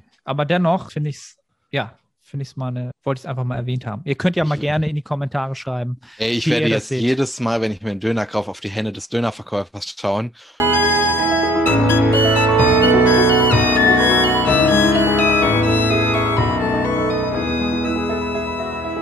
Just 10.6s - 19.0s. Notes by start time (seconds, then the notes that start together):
Already playing: E2 B2 E4 G#4 B4 E5 G#5 F#6
10.61 B5
10.73 G#5 G#6
10.84 B5
10.96 G#5
11.08 B5
11.18 E4 G#5
11.31 E5
11.43 G#4
11.55 E4
11.66 A1 C#4 E6
11.78 E2
11.89 E4 G#6
12.02 A4
12.12 A4 C#5 F#6
12.25 E5
12.36 A5 E6
12.49 C#6
12.58 B1 D#6
12.71 F#2
12.82 B3 F#6
12.94 F#4
13.05 B4 G#6
13.17 F#4
13.29 F#5 F#6
13.40 B5
13.53 B1 F#4 D#6
13.64 F#2
13.76 A3 A6
13.88 F#4
14.00 B4 G#6
14.11 A4
14.23 F#5 F#6
14.35 B5
14.47 C#2 E4 E6
14.59 G#2
14.71 G#3 G#6
14.84 E4
14.95 E5 F#6
15.07 G#4
15.18 E5 D#6
15.30 E6
15.42 A1 C#6
15.54 E2
15.65 A3 E6
15.78 E4
15.90 G#4 E5 D#6
16.02 A4
16.13 E5 C#6
16.26 E6
16.37 B1 F#4 B5
16.50 F#2
16.61 A3 A5
16.73 D#4
16.84 A4 B4 C#6
16.97 A4
17.09 D#5 D#6
17.23 B5
17.34 E2 G#4 D#6
17.47 B2
17.59 G#3
17.71 E4
17.83 E4 B4 E6
17.96 G#4
18.09 A4 E5
18.22 B5
18.34 G#4 E5
18.47 B5
18.59 F#4 E5
18.72 B5
18.84 E4 E5
18.97 G#4